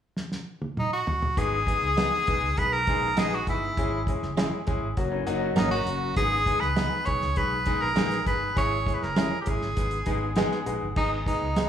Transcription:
0.17 snare
0.32 snare
0.62 high tom
0.77 D#4, mid tom
0.93 F#4
1.07 floor tom
1.22 floor tom
1.37 G#1 G#3 B3 D#4 G#4, kick, closed hi-hat
1.67 G#3 B3 D#4 G#4, kick, closed hi-hat
1.82 C#2
1.97 G#3 B3 D#4 G#4, snare, closed hi-hat
2.27 B1 G#3 B3 D#4 G#4, kick, closed hi-hat
2.42 C#2
2.57 B1 G#3 B3 D#4 G#4 B4, kick, closed hi-hat
2.73 A#4
2.87 G#3 B3 D#4 G#4, kick, closed hi-hat
3.01 A#1
3.17 A#1 G#3 B3 D#4 G#4, snare, closed hi-hat
3.32 F#4, snare
3.47 G1 G#3 B3 D#4 E4 G#4, kick, closed hi-hat
3.77 G#1 G#3 C#4 E4 G#4, kick, closed hi-hat
4.07 G#3 C#4 E4 G#4, kick, closed hi-hat
4.22 F#1, snare
4.37 G#3 C#4 E4 G#4, snare, closed hi-hat
4.67 G#1 G#3 C#4 E4 G#4, kick, closed hi-hat
4.82 G#1
4.97 F#1 F#3 A#3 C#4 F#4, kick, closed hi-hat
5.12 E3 C#4
5.27 F#1 F#3 A#3 C#4 D#4 F#4, closed hi-hat
5.41 A#3 F#4
5.56 G#1 F#3 A#3 C#4 D#4 F#4 G#4 A#4, snare, closed hi-hat
5.71 C#4 F#4 A#4, snare
5.86 F#1 F#3 A#3 C#4 F#4, closed hi-hat
6.16 G#1 G#3 B3 D#4 G#4, kick, closed hi-hat
6.46 G#3 B3 D#4 G#4, kick, closed hi-hat
6.60 C#2 B4, snare
6.76 G#3 B3 D#4 G#4, snare, closed hi-hat
7.05 B1 G#3 B3 D#4 G#4 C#5, kick, closed hi-hat
7.21 C#2, snare
7.36 B1 G#3 B3 D#4 G#4 B4, kick, closed hi-hat
7.66 G#3 B3 D#4 G#4, kick, closed hi-hat
7.82 A#1 A#4
7.96 A#1 G#3 B3 D#4 G#4, snare, closed hi-hat
8.11 snare, closed hi-hat
8.26 G1 G#3 B3 D#4 G#4 B4, kick, closed hi-hat
8.56 G#1 G#3 C#4 E4 G#4 C#5, kick, closed hi-hat
8.87 G#3 C#4 E4 G#4, kick, closed hi-hat
8.94 B4
9.02 F#1 A#4, snare
9.16 G#3 C#4 E4 G#4, snare, closed hi-hat
9.41 G4
9.46 G#1 G#3 C#4 E4 G#4, kick, closed hi-hat
9.62 G#1, snare
9.76 G#1 G#3 B3 D#4 G#4, kick, closed hi-hat
9.91 closed hi-hat
10.06 G#1 G#3 B3 D#4 G#4, kick, closed hi-hat
10.36 G#3 B3 D#4 G#4 G#5, snare, closed hi-hat
10.51 snare
10.66 A#1 G#3 B3 D#4 G#4 F#5, closed hi-hat
10.83 G1
10.96 G#1 G#3 B3 D#4 G#4, kick, crash
11.26 G#3 B3 D#4 G#4, kick, closed hi-hat
11.42 C#2
11.56 G#3 B3 D#4 G#4, snare, closed hi-hat

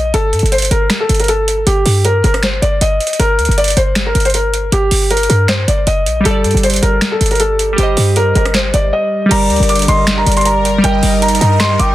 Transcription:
Already playing: A#1 D#5
0.14 G1 A4, closed hi-hat
0.33 G2, closed hi-hat
0.39 G1, closed hi-hat
0.46 closed hi-hat
0.52 C5, closed hi-hat
0.58 closed hi-hat
0.62 closed hi-hat
0.65 closed hi-hat
0.71 G1 A#4, closed hi-hat
0.90 finger snap, snare, closed hi-hat
1.00 A4
1.09 G1, closed hi-hat
1.14 closed hi-hat
1.20 A#4, closed hi-hat
1.24 closed hi-hat
1.28 A4, closed hi-hat
1.48 closed hi-hat
1.67 G1 G4, closed hi-hat
1.86 G2, open hi-hat
2.05 A#4, closed hi-hat
2.24 G1 A#4, closed hi-hat
2.34 cross-stick, closed hi-hat
2.43 C5, finger snap, snare, closed hi-hat
2.62 G1 D5, closed hi-hat
2.81 G1 D#5, closed hi-hat
3.00 closed hi-hat
3.07 closed hi-hat
3.13 closed hi-hat
3.19 G1 A#4, closed hi-hat
3.39 D2, closed hi-hat
3.45 G1, closed hi-hat
3.51 closed hi-hat
3.58 D5, closed hi-hat
3.64 closed hi-hat
3.68 closed hi-hat
3.70 closed hi-hat
3.77 G1 C5, closed hi-hat
3.95 finger snap, snare, closed hi-hat
4.06 A#4
4.15 G1, closed hi-hat
4.20 closed hi-hat
4.25 C5, closed hi-hat
4.30 closed hi-hat
4.34 A#4, closed hi-hat
4.54 closed hi-hat
4.72 G1 G4, closed hi-hat
4.91 G1, open hi-hat
5.11 A#4, closed hi-hat
5.17 closed hi-hat
5.23 closed hi-hat
5.29 G2 A#4, closed hi-hat
5.48 C5, finger snap, snare, closed hi-hat
5.68 G1 D5, closed hi-hat
5.87 F#1 D#5, closed hi-hat
6.06 A#1, closed hi-hat
6.20 G3 G4
6.25 G1 A4, closed hi-hat
6.31 D5
6.44 G2, closed hi-hat
6.51 G1, closed hi-hat
6.57 closed hi-hat
6.63 C5, closed hi-hat
6.70 closed hi-hat
6.74 closed hi-hat
6.76 closed hi-hat
6.82 G1 A#4, closed hi-hat
7.01 finger snap, snare, closed hi-hat
7.12 A4
7.21 G1, closed hi-hat
7.26 closed hi-hat
7.31 A#4, closed hi-hat
7.35 closed hi-hat
7.40 A4, closed hi-hat
7.59 closed hi-hat
7.73 G3 G4
7.78 G1 G4 C5, closed hi-hat
7.83 D#5
7.97 G2, open hi-hat
8.16 A#4, closed hi-hat
8.35 G1 A#4, closed hi-hat
8.45 cross-stick, closed hi-hat
8.54 C5, finger snap, snare, closed hi-hat
8.74 G1 D5, closed hi-hat
8.93 D#5
9.26 G3 G4
9.31 G1 D3 G3 A#4 D5 A#5, closed hi-hat, crash
9.50 D2, closed hi-hat
9.56 G1, closed hi-hat
9.63 closed hi-hat
9.69 D6, closed hi-hat
9.76 closed hi-hat
9.79 closed hi-hat
9.82 closed hi-hat
9.88 G1 D#5 C6, closed hi-hat
10.07 finger snap, snare, closed hi-hat
10.18 A#5
10.26 G1 D5, closed hi-hat
10.32 closed hi-hat
10.37 C6, closed hi-hat
10.41 closed hi-hat
10.45 A#5, closed hi-hat
10.65 closed hi-hat
10.78 G3 G4
10.84 G1 D#4 A#4 D#5 G5, closed hi-hat
10.88 D#5
11.03 G1, open hi-hat
11.22 A#5, closed hi-hat
11.28 closed hi-hat
11.35 closed hi-hat
11.41 G2 D#5 A#5, closed hi-hat
11.60 C6, finger snap, snare, closed hi-hat
11.79 G1 G5 D6, closed hi-hat

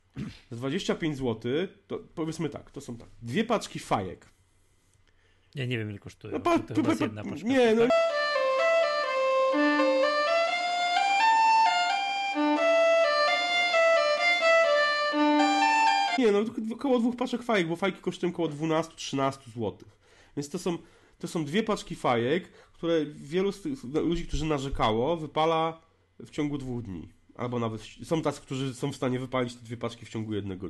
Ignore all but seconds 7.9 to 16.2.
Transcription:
Already playing: E5
8.12 D5
8.35 C5
8.59 E5
8.83 D5
9.06 C5
9.55 D4
9.79 C5
10.03 D5
10.27 E5
10.50 F5
10.96 G5
11.20 A5
11.66 F5
11.90 G5
12.36 D4
12.59 E5
13.05 D5
13.28 F5
13.73 E5
13.97 D5
14.19 F5
14.43 E5
14.66 D5
15.15 D4
15.40 G5
15.62 A5
15.87 G5
16.10 F5

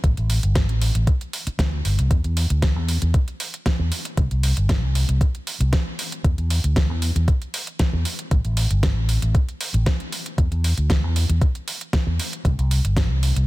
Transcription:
0.04 A1, kick, closed hi-hat
0.17 A1, closed hi-hat
0.30 open hi-hat
0.43 G1, closed hi-hat
0.55 kick, snare, closed hi-hat
0.69 A1, closed hi-hat
0.81 open hi-hat
0.95 A1, closed hi-hat
1.07 kick, closed hi-hat
1.21 closed hi-hat
1.33 open hi-hat
1.47 muted fingered electric bass stroke, closed hi-hat
1.59 D2, kick, snare, closed hi-hat
1.85 G1, open hi-hat
1.99 C2, closed hi-hat
2.11 E2, kick, closed hi-hat
2.24 E2, closed hi-hat
2.37 open hi-hat
2.50 D2, closed hi-hat
2.62 kick, snare, closed hi-hat
2.76 E2
2.88 open hi-hat
3.02 E2, closed hi-hat
3.14 kick, closed hi-hat
3.28 closed hi-hat
3.40 open hi-hat
3.54 closed hi-hat
3.66 kick, snare, closed hi-hat
3.79 E2
3.92 open hi-hat
4.05 closed hi-hat
4.17 C2, kick, closed hi-hat
4.31 C2, closed hi-hat
4.43 open hi-hat
4.57 G1, closed hi-hat
4.69 kick, snare, closed hi-hat
4.83 C2
4.95 open hi-hat
5.09 C2, closed hi-hat
5.21 kick, closed hi-hat
5.35 closed hi-hat
5.47 open hi-hat
5.60 C2, closed hi-hat
5.73 kick, snare, closed hi-hat
5.99 open hi-hat
6.12 closed hi-hat
6.24 E2, kick, closed hi-hat
6.38 E2, closed hi-hat
6.50 open hi-hat
6.64 D2, closed hi-hat
6.76 kick, snare, closed hi-hat
6.89 E2
7.02 open hi-hat
7.16 E2, closed hi-hat
7.28 kick, closed hi-hat
7.42 closed hi-hat
7.54 open hi-hat
7.67 closed hi-hat
7.79 kick, snare, closed hi-hat
7.93 E2
8.05 open hi-hat
8.19 closed hi-hat
8.31 A1, kick, closed hi-hat
8.45 A1, closed hi-hat
8.57 open hi-hat
8.71 G1, closed hi-hat
8.83 kick, snare, closed hi-hat
8.96 A1
9.09 open hi-hat
9.22 A1, closed hi-hat
9.35 kick, closed hi-hat
9.49 closed hi-hat
9.61 open hi-hat
9.74 A1, closed hi-hat
9.86 kick, snare, closed hi-hat
10.00 closed hi-hat
10.12 open hi-hat
10.26 closed hi-hat
10.38 E2, kick, closed hi-hat
10.52 E2, closed hi-hat
10.64 open hi-hat
10.77 D2, closed hi-hat
10.90 kick, snare, closed hi-hat
11.04 E2
11.16 open hi-hat
11.29 E2, closed hi-hat
11.41 kick, closed hi-hat
11.55 closed hi-hat
11.68 open hi-hat
11.81 closed hi-hat
11.93 kick, snare, closed hi-hat
12.07 E2
12.19 open hi-hat
12.33 closed hi-hat
12.45 C2, kick, closed hi-hat
12.59 C2, closed hi-hat
12.71 open hi-hat
12.84 G1, closed hi-hat
12.97 kick, snare, closed hi-hat
13.10 C2
13.23 open hi-hat
13.36 C2, closed hi-hat

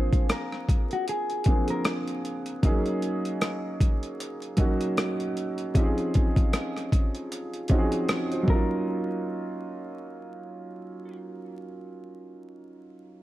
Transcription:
Already playing: F3 A#3 C4 D4 G#4 C5
0.13 kick, closed hi-hat
0.29 A#4, cross-stick, closed hi-hat
0.52 cross-stick
0.69 kick, closed hi-hat
0.91 F#4, closed hi-hat
1.08 G#4, closed hi-hat
1.30 closed hi-hat
1.44 F3 A#3 C4 D4, kick, closed hi-hat
1.49 G#4
1.68 A#4, closed hi-hat
1.85 cross-stick, closed hi-hat
2.08 closed hi-hat
2.25 closed hi-hat
2.46 closed hi-hat
2.63 F#3 A#3 C#4 D#4 G#4, kick, closed hi-hat
2.86 closed hi-hat
3.02 closed hi-hat
3.25 closed hi-hat
3.41 cross-stick, closed hi-hat
3.81 kick, closed hi-hat
4.03 closed hi-hat
4.20 closed hi-hat
4.42 closed hi-hat
4.57 F#3 A#3 C#4 D#4 F#4, kick, closed hi-hat
4.81 closed hi-hat
4.97 cross-stick, closed hi-hat
5.20 closed hi-hat
5.37 closed hi-hat
5.58 closed hi-hat
5.74 F3 C4 C#4 D#4 G4, kick, closed hi-hat
5.84 G#4
5.98 closed hi-hat
6.14 kick, closed hi-hat
6.36 kick, closed hi-hat
6.53 cross-stick, closed hi-hat
6.76 cross-stick, closed hi-hat
6.92 kick, closed hi-hat
7.15 closed hi-hat
7.32 closed hi-hat
7.54 closed hi-hat
7.68 F3 C4 C#4 D#4, kick, closed hi-hat
7.72 F#4
7.78 G#4
7.92 closed hi-hat
8.09 cross-stick, closed hi-hat
8.32 F4 C5, closed hi-hat
8.43 F#3 A#3
8.48 C#4 A#4, kick
8.52 D#4 F4

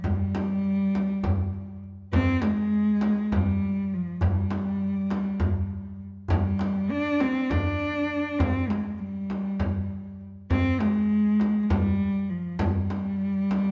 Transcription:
0.03 G3, frame drum, darbuka dum
0.35 darbuka tek, frame drum
0.64 darbuka ka
0.95 frame drum
1.23 darbuka dum, frame drum
1.54 darbuka ka
1.84 darbuka ka
2.13 C4, darbuka dum, frame drum
2.42 G#3, darbuka tek, frame drum
2.74 darbuka ka
3.01 darbuka tek, frame drum
3.32 G3, darbuka dum, frame drum
3.62 darbuka ka
3.92 F3, darbuka ka
4.21 G3, darbuka dum, frame drum
4.51 darbuka tek, frame drum
4.81 darbuka ka
5.10 darbuka tek, frame drum
5.40 frame drum, darbuka dum
5.70 darbuka ka
6.28 darbuka dum, frame drum
6.33 G3
6.59 darbuka tek, frame drum
6.89 D4, darbuka ka
7.20 C4, darbuka tek, frame drum
7.50 D4, darbuka dum, frame drum
7.80 darbuka ka
8.39 C4, frame drum, darbuka dum
8.69 G#3, darbuka tek, frame drum
8.99 G3, darbuka ka
9.30 darbuka tek, frame drum
9.60 frame drum, darbuka dum
9.91 darbuka ka
10.21 darbuka ka
10.51 C4, frame drum, darbuka dum
10.80 G#3, darbuka tek, frame drum
11.12 darbuka ka
11.40 darbuka tek, frame drum
11.63 G#3
11.69 G3, frame drum, darbuka dum
12.00 darbuka ka
12.30 F3, darbuka ka
12.59 G3, frame drum, darbuka dum
12.90 darbuka tek, frame drum
13.21 darbuka ka
13.51 darbuka tek, frame drum

